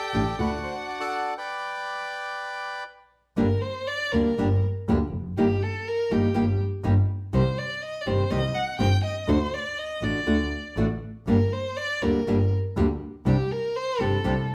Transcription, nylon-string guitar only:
0.14 D3 A3 D4 G4
0.39 D3 A3 D4 F#4
3.37 D3 G3 A#3 D4 G4
4.13 D3 G3 A#3 D4 G4
4.38 D3 G3 A#3 D4 G4
4.88 D3 G3 A#3 D4 G4
5.37 D#3 G3 A#3 D#4 G4
6.11 D#3 G3 A#3 D#4 G4
6.34 D#3 G3 A#3 D#4 G4
6.84 D#3 G3 A#3 D#4 G4
7.33 C3 D#3 G3 C4 G4
8.06 C3 D#3 G3 C4 G4
8.30 C3 D#3 G3 C4 G4
8.79 C3 D#3 G3 C4 G4
9.28 D3 A3 D4 F#4
10.01 D3 A3 D4 F#4
10.26 D3 A3 D4 F#4
10.77 D3 A3 D4 F#4
11.27 D3 G3 A#3 D4 G4
12.02 D3 G3 A#3 D4 G4
12.27 D3 G3 A#3 D4 G4
12.77 D3 G3 A#3 D4 G4
13.26 C3 G3 C4 D4 G4
14.00 C3 G3 C4 D4 G4
14.24 C3 G3 C4 D4 G4

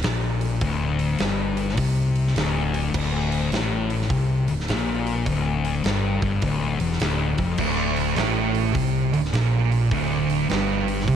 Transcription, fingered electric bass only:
0.04 A#1
0.61 D1
1.20 G1
1.78 C2
2.36 D1
2.94 D1
3.52 A1
4.10 C2
4.49 D1
4.69 A#1
5.26 D1
5.85 G1
6.22 G1
6.42 D1
6.81 E1
7.01 D1
7.38 F1
7.58 D1
8.17 A1
8.75 C2
9.13 D1
9.33 A#1
9.91 D1
10.51 G1
11.08 C2

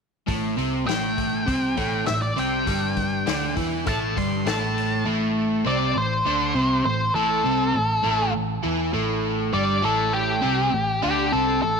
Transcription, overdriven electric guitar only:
0.27 A2 A3
0.57 C3 C4
0.86 A2 A3
1.46 C3 C4
1.77 A2 A3
2.07 A2
2.37 C3 C4
2.66 G2 G3
3.26 D3 D4
3.56 E3 E4
3.86 A2 A3
4.16 G2 G3
4.46 A2 A3
5.06 A2 A3
5.65 C3 C4
5.96 A2
6.25 D3 D4
6.55 C3 C4
6.85 A2
7.16 A2 A3
7.45 C3 C4
7.75 A2
8.03 A2 A3
8.33 A2
8.63 E3 E4
8.93 A2 A3
9.53 G2 G3
9.82 A2 A3
10.42 C3 C4
10.72 A2
11.02 D3 D4
11.33 C3 C4
11.64 A2

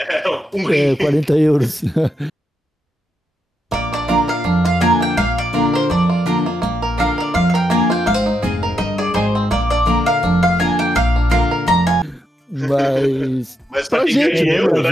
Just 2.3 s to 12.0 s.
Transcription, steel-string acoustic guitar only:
3.71 A#2
4.08 D3 A#3 D4 F4
4.27 D4 F4
4.44 F2
4.80 D3 A#3 D4 F4
5.17 A#2
5.53 D3 A#3 D4 F4
5.90 F2
6.26 D3 A#3 D4 F4
6.46 D4 F4
6.63 A#2
6.98 D3 A#3 D4 F4
7.34 F2
7.70 D3 A#3 D4 F4
7.90 D4 F4
8.06 G#2
8.43 G#3 C4 D#4 G#4
8.78 G2
9.14 G#2
9.51 A#2
9.86 D3 A#3 D4 F4
10.23 F2
10.60 D3 A#3 D4 F4
10.95 A#2
11.30 D3 A#3 D4 F4
11.67 F2

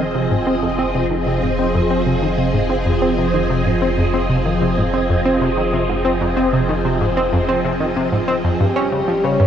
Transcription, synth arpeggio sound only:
0.15 C3
0.31 G#2
0.47 C4
0.63 F2
0.79 C4
0.95 C3
1.10 D#3
1.26 C3
1.42 G#2
1.58 C4
1.74 F2
1.90 C4
2.06 C3
2.22 D#3
2.38 C3
2.54 G#2
2.70 C4
2.86 F2
3.02 C4
3.18 C3
3.34 D#3
3.50 C3
3.66 G#2
3.82 C4
3.98 F2
4.14 C4
4.30 C3
4.46 D#3
4.62 C3
4.78 G#2
4.94 C4
5.10 F2
5.26 C4
5.42 C3
5.58 D#3
5.73 C3
5.89 G#2
6.05 C4
6.21 F2
6.37 C4
6.53 C3
6.69 D#3
6.85 C3
7.01 G#2
7.17 C4
7.33 F2
7.49 C4
7.64 C3
7.80 D#3
7.96 C3
8.12 G#2
8.28 C4
8.44 F2
8.60 G2
8.76 C#4
8.92 C#3
9.08 F3
9.24 C#3
9.40 G2

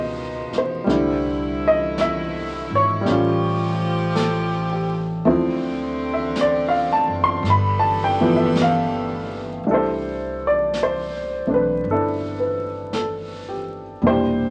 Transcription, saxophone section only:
Already playing: B2 D#3 F3
0.88 D3 A3 E4
3.05 F3 G4
5.26 D3 C4
7.44 G3 B3 D4 A4

